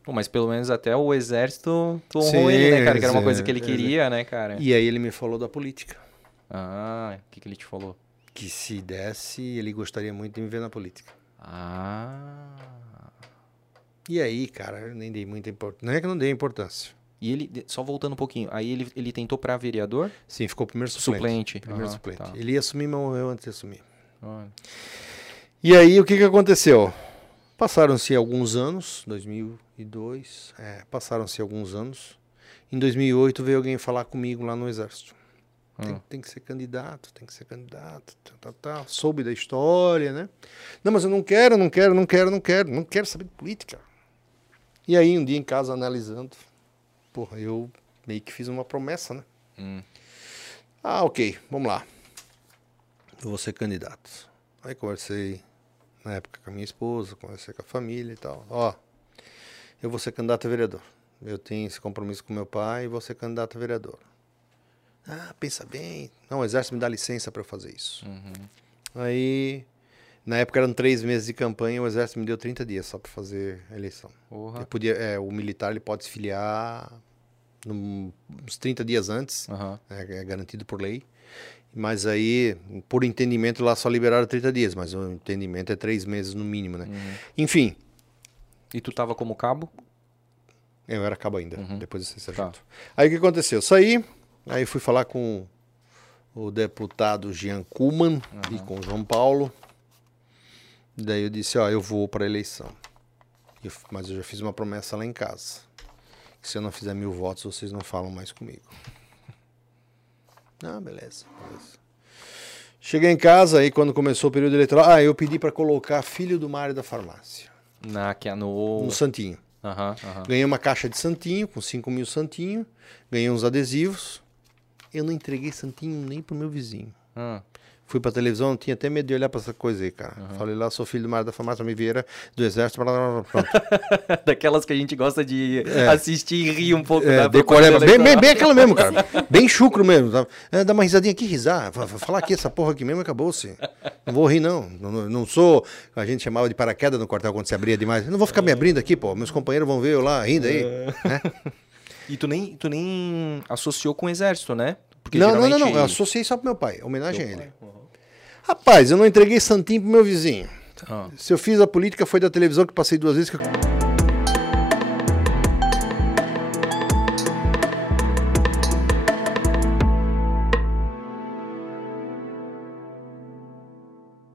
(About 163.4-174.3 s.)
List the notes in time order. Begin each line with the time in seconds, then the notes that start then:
Already playing: B2 E3 A3 B3 E4 A4
163.44 C4, closed hi-hat
163.54 cross-stick
163.62 A1 D4, closed hi-hat
163.81 A4, closed hi-hat
163.98 A1 E3, kick, closed hi-hat
164.09 cross-stick
164.27 G5, tambourine
164.35 E3, cross-stick, closed hi-hat
164.53 A1, cross-stick
164.71 A3, snare, closed hi-hat
164.81 cross-stick
165.00 cross-stick
165.07 E2 E3, closed hi-hat
165.26 E1, cross-stick, closed hi-hat
165.44 E3, kick, cross-stick, closed hi-hat
165.62 G5
165.72 G5, cross-stick, tambourine
165.81 A3, closed hi-hat
165.91 cross-stick
165.99 A1
166.17 E3, cross-stick, snare, closed hi-hat
166.36 cross-stick
166.53 E3, closed hi-hat
166.63 cross-stick
166.71 A5, closed hi-hat
166.81 cross-stick
166.90 A3, kick, closed hi-hat
167.08 cross-stick
167.18 tambourine
167.26 E3, cross-stick, closed hi-hat
167.44 A1
167.54 cross-stick
167.63 E3, snare, closed hi-hat
167.72 cross-stick
167.90 B1
167.99 A3, cross-stick, closed hi-hat
168.17 cross-stick, closed hi-hat
168.35 E3, kick, closed hi-hat
168.45 cross-stick
168.53 closed hi-hat
168.63 cross-stick, tambourine
168.71 E3, closed hi-hat
168.89 A1, cross-stick, closed hi-hat
169.08 A3, cross-stick, snare, closed hi-hat
169.26 snare, closed hi-hat
169.36 cross-stick
169.44 A1 E4, closed hi-hat
169.54 cross-stick
169.62 A3, closed hi-hat
169.80 A1 C3 A3, kick
169.87 B3
169.93 E4
169.98 A4
170.53 cross-stick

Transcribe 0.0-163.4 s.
Mas pelo menos até o exército tu honrou ele, né, cara? Que era uma coisa que ele é, queria, né, cara? E aí ele me falou da política. Ah, o que, que ele te falou? Que se desse, ele gostaria muito de me ver na política. Ah. E aí, cara, eu nem dei muita importância. Não é que não dei importância. E ele, só voltando um pouquinho, aí ele, ele tentou pra vereador? Sim, ficou primeiro suplente. Suplente. Primeiro Aham, suplente. tá. Ele ia assumir, mas morreu antes de assumir. Olha. E aí, o que, que aconteceu? Passaram-se alguns anos, 2002, é, passaram-se alguns anos. Em 2008 veio alguém falar comigo lá no Exército. Tem, Ah. tem que ser candidato, tem que ser candidato, tal, tal, tal. Soube da história, né? Não, mas eu não quero, não quero, não quero, não quero, não quero saber de política. E aí, um dia em casa, analisando, porra, eu meio que fiz uma promessa, né? Hum. Ah, ok, vamos lá. Eu vou ser candidato. Aí conversei na época com a minha esposa, conversei com a família e tal. Ó, eu vou ser candidato a vereador. Eu tenho esse compromisso com meu pai e vou ser candidato a vereador. Ah, pensa bem. Não, o exército me dá licença para eu fazer isso. Uhum. Aí, na época eram três meses de campanha, o exército me deu 30 dias só para fazer a eleição. Eu podia, é, o militar ele pode se filiar num- uns 30 dias antes Aham. é, é garantido por lei. Mas aí, por entendimento, lá só liberaram 30 dias, mas o entendimento é três meses no mínimo, né? Uhum. Enfim, E tu tava como cabo? eu era cabo ainda, Uhum. depois de ser Tá. sargento. Aí o que aconteceu? Saí, aí fui falar com o deputado Jean Kuhlmann e com o João Paulo. Daí eu disse, ó, eu vou para eleição. Eu mas eu já fiz uma promessa lá em casa. Que se eu não fizer mil votos, vocês não falam mais comigo. Ah, beleza, beleza. Cheguei em casa, aí quando começou o período eleitoral, ah, eu pedi para colocar filho do Mário da farmácia, Na, que é no... no Santinho. Aham, aham. Ganhei uma caixa de santinho, com 5 mil santinho. Ganhei uns adesivos. Eu não entreguei santinho nem pro meu vizinho. Ah, Fui pra televisão, tinha até medo de olhar pra essa coisa aí, cara. Falei lá, sou filho do Mário da Farmácia, me Vieira, do Exército, blá, blá, blá, pronto. Daquelas que a gente gosta de assistir e rir um pouco É, da decoreba, propaganda bem, bem, bem aquela mesmo, cara. Bem chucro mesmo. tá? É, dá uma risadinha aqui, risar. Fa- fa- Falar aqui essa porra aqui mesmo acabou-se. Não vou rir, não. não. não- Não sou. A gente chamava de paraquedas no quartel quando se abria demais. Não vou ficar me abrindo aqui, pô. Meus companheiros vão ver eu lá rindo aí. né? E tu nem, tu nem associou com o exército, né? Porque Não, não, não, geralmente- não. Eu associei só pro meu pai. Homenagem a ele. Rapaz, eu não entreguei santinho pro meu vizinho. Ah, Se eu fiz a política foi da televisão que passei duas vezes que eu